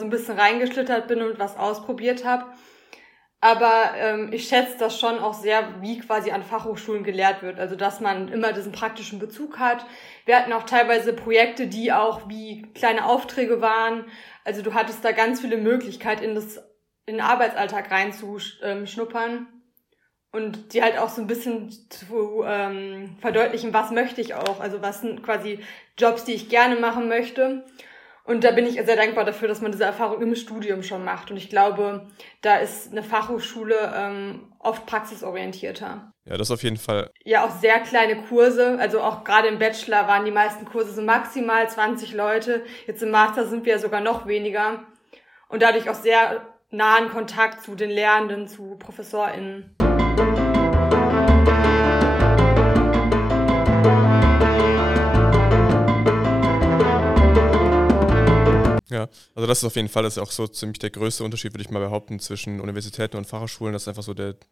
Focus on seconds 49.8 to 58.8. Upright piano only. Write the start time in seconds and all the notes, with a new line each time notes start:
49.82 D3 D4 F4
50.19 A2 A3 A4
50.37 C3 C4 E4
50.73 C3 C4 E4
50.91 A2 A3 A4
51.09 C3 C4 E4
51.46 A2 A3 A4
51.84 D3 D4 F4
52.19 D3 D4 F4
52.56 A2 A3 A4
52.75 D3 D4 F4
53.11 A2 A3 A4
53.30 C3 C4 E4
53.67 C3 C4 E4
53.85 A2 A3 A4
54.03 C3 C4 E4
54.40 A2 A3 A4
54.77 D3 D4 F4
55.13 D3 D4 F4
55.51 A2 A3 A4
55.70 D3 D4 F4
56.06 A2 A3 A4
56.24 C3 C4 E4
56.61 C3 C4 E4
56.80 A2 A3 A4
56.98 C3 C4 E4
57.35 A2 A3 A4
57.71 D3 D4 F4
58.08 D3 D4 F4
58.46 A2 A3 A4
58.65 D3 D4 F4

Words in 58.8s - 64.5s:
Ja, also das ist auf jeden Fall das ist auch so ziemlich der größte Unterschied, würde ich mal behaupten, zwischen Universitäten und Fachhochschulen, dass einfach so der